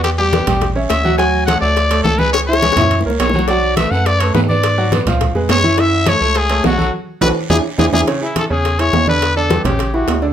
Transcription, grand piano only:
\new Staff \with { instrumentName = "Grand piano" } { \time 4/4 \key e \mixolydian \tempo 4 = 209 <b b' d''>8 <g g' g''>8 <b b' d''>8 <g g' g''>4 <cis' cis'' e''>4 <fis fis' fis''>8 | <fis fis' fis''>4 <a a' cis''>8 <a a' cis''>4 <a a' cis''>4 <gis gis' b'>8~ | <gis gis' b'>8 <e e' e''>8 <gis gis' b'>8 <e e' e''>4 <ais ais' cis''>4 <fis fis' fis''>8 | <fis fis' fis''>4 <a a' b'>8 <a a' b'>4 <a a' b'>4 <b b' d''>8~ |
<b b' d''>8 <fis fis' fis''>8 <b b' d''>8 <f f' f''>4 <gis gis' b'>4 <e e' e''>8 | <e e' e''>4 <a a' cis''>8 <a a' cis''>4 <a a' cis''>4 <fis fis' a'>8 | r4 <fis' a' b'>8 r8 <d' e' gis'>8 r8 <d' e' gis'>8 <d' e' gis'>8 | <cis cis' cis''>8 <e e' gis'>4 <cis cis' cis''>4 <e e' gis'>4 <d d' d''>8~ |
<d d' d''>8 <d d' d''>8 <g g' b'>8 <cis cis' cis''>4 <e e' g'>4 <d d' d''>8 | }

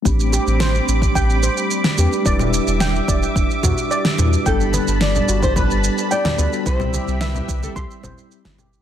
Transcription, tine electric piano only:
\new Staff \with { instrumentName = "Tine electric piano" } { \time 4/4 \key a \minor \tempo 4 = 109 <a c' d' g' b''>2.~ <a c' d' g' b''>8 <a c' d' g' b'>8 | <g d' e' b'>2.~ <g d' e' b'>8 <g d' e' fis' b'>8 | <g b d' a'>2.~ <g b d' a'>8 <g b d' fis' a'>8 | <g c' e' g'>2~ <g c' e' g'>8 <g c' e'>4. | }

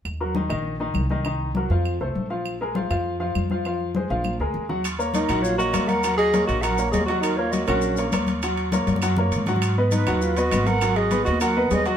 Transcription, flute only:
\new Staff \with { instrumentName = "Flute" } { \time 4/4 \key ees \minor \tempo 4 = 201 r1 | r1 | r1 | r1 |
r4 bes'4 des''8 ees''4 ges''8~ | ges''8 ees''4 ees''8 ges''4 ees''8 ees''8 | bes'8 des''8 ees''8 bes'4. r4 | r1 |
r4 ces''4 ces''8 ees''4 ges''8~ | ges''8 ees''4 ees''8 ges''4 ees''8 ees''8 | }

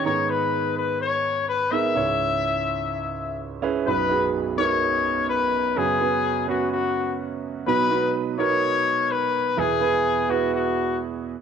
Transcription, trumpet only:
\new Staff \with { instrumentName = "Trumpet" } { \time 4/4 \key b \major \tempo 4 = 126 cis''8 b'4 b'8 cis''4 b'8 e''8~ | e''2. r4 | b'4 r8 cis''4. b'4 | gis'4. fis'8 fis'4 r4 |
b'4 r8 cis''4. b'4 | gis'4. fis'8 fis'4 r4 | }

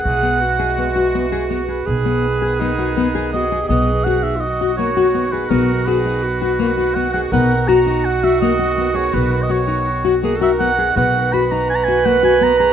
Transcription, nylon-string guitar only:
\new Staff \with { instrumentName = "Nylon-string guitar" } { \time 5/4 \key b \major \tempo 4 = 165 r8 b4 gis'8 b8 fis'8 b8 gis'8 b8 gis'8 | r8 b4 gis'8 b8 fis'8 b8 gis'8 b8 gis'8 | b4 fis'8 dis'4 fis'8 ais8 fis'8 b8 gis'8 | b4 fis'8 dis'4 fis'8 ais8 fis'8 b8 gis'8 |
b4 fis'8 dis'4 fis'8 ais8 fis'8 b8 gis'8 | b4 fis'8 dis'4 fis'8 ais8 fis'8 b8 gis'8 | b4 fis'8 dis'4 fis'8 ais8 fis'8 b8 gis'8 | }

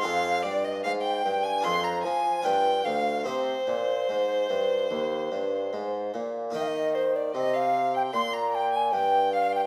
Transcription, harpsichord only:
<<
  \new Staff \with { instrumentName = "Harpsichord" } { \time 4/4 \key c \minor \tempo 4 = 75 <c' f' aes'>2 <d' f' aes'>4 <d' f' b'>4 | <c' ees' g'>1 | \key ees \major <bes ees' g'>1 | }
  \new Staff \with { instrumentName = "Harpsichord" } { \clef bass \time 4/4 \key c \minor f,8 g,8 aes,8 g,8 f,8 f8 g,8 d,8 | c8 bes,8 aes,8 g,8 ees,8 g,8 aes,8 bes,8 | \key ees \major ees4 c4 bes,4 g,4 | }
>>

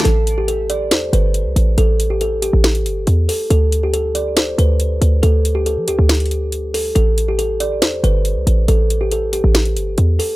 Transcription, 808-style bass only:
\new Staff \with { instrumentName = "808-style bass" } { \clef bass \time 4/4 \key a \minor \tempo 4 = 139 a,,2 e,8 g,,8. c,16 a,,8 | a,,4.~ a,,16 a,,8. g,,8 e,8 r8 | d,2~ d,8 d,4 d,8 | d,4~ d,16 f16 d,16 d,2~ d,16 |
a,,2 e,8 g,,8. c,16 a,,8 | a,,4.~ a,,16 a,,8. g,,8 e,8 r8 | }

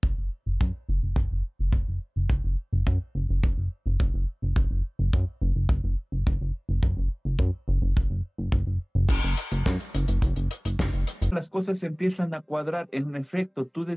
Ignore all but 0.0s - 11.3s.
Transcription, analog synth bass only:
\new Staff \with { instrumentName = "Analog synth bass" } { \clef bass \time 4/4 \key ges \lydian \tempo 4 = 106 ges,,16 ges,,16 r16 ges,,16 ges,16 r16 ges,,16 ges,,16 ges,,16 ges,,16 r16 ges,,16 ges,,16 ges,,16 r16 ges,,16 | ges,,16 ges,,16 r16 ges,,16 ges,16 r16 ges,,16 ges,,16 ges,,16 ges,,16 r16 ges,,16 ges,,16 ges,,16 r16 ges,,16 | ges,,16 ges,,16 r16 ges,,16 ges,16 r16 ges,,16 ges,,16 ges,,16 ges,,16 r16 ges,,16 ges,,16 ges,,16 r16 ges,,16 | ges,,16 ges,,16 r16 ges,,16 ges,16 r16 ges,,16 ges,,16 ges,,16 ges,,16 r16 ges,,16 ges,,16 ges,,16 r16 ges,,16 |
ges,,16 ges,,16 r16 ges,,16 ges,16 r16 ges,,16 ges,,16 ges,,16 ges,,16 r16 ges,,16 ges,,16 ges,,16 r16 ges,,16 | }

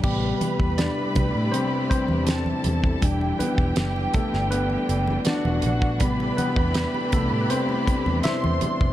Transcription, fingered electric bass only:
\new Staff \with { instrumentName = "Fingered electric bass" } { \clef bass \time 4/4 \key a \dorian \tempo 4 = 80 a,,8 r16 e,8 r16 c,16 a,16 r8. e,8. e,8 | e,,8 r16 e,,16 fis,,8 r16 g,,8. fis,,8 r16 e,,16 bes,,8 | a,,8 r16 e,8 r16 c,16 a,16 r8. e,16 r16 e,16 r16 f,,16 | }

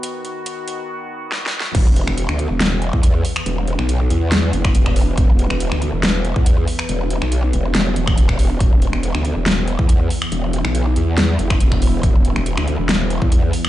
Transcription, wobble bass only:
\new Staff \with { instrumentName = "Wobble bass" } { \clef bass \time 4/4 \key b \phrygian \tempo 4 = 140 r1 | e,,8. e,,8 d,8 e,,4 e,8. r8 | e,,8. b,,8. e,4 fis,,8 e,,4 | e,,8. e,,8 d,8 e,,4 e,8. r8 |
e,,8. b,,8. e,,8 e,,8 e,,4. | e,,8. e,,8 d,8 e,,4 e,8. r8 | e,,8. b,,8. e,4 fis,,8 e,,4 | e,,8. e,,8 d,8 e,,4 e,8. r8 | }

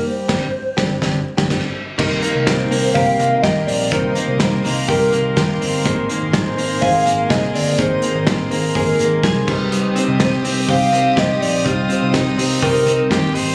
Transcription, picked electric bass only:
\new Staff \with { instrumentName = "Picked electric bass" } { \clef bass \time 4/4 \key c \minor \tempo 4 = 124 r8 g,,8 r8 g,,8 g,,8 r16 g,,16 g,,8 r8 | c,8 r16 c,16 c,8 c,8 c,8 c,8 ees,8 bes,,8 | c,8 r16 c,16 c,8 c,8 c,8 c,8 ees,8 g,,8 | aes,,8 r16 aes,,16 aes,,8 aes,,8 aes,,8 aes,,8 c,8 g,,8 |
aes,,8 r16 aes,,16 aes,,8 aes,,8 aes,,8 aes,,8 c,8 c,8~ | c,8 r16 c,16 c,8 c,8 c,8 c,8 c,8 bes,,8 | c,8 r16 c,16 c,8 c,8 c,8 c,8 ees,8 aes,,8 | }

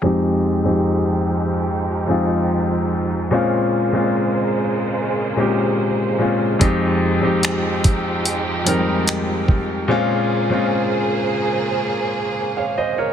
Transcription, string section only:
\new Staff \with { instrumentName = "String section" } { \time 4/4 \key f \minor \tempo 4 = 73 <f aes ees' g'>1 | <des aes bes c''>1 | <f aes ees' g'>1 | <des bes aes' c''>1 | }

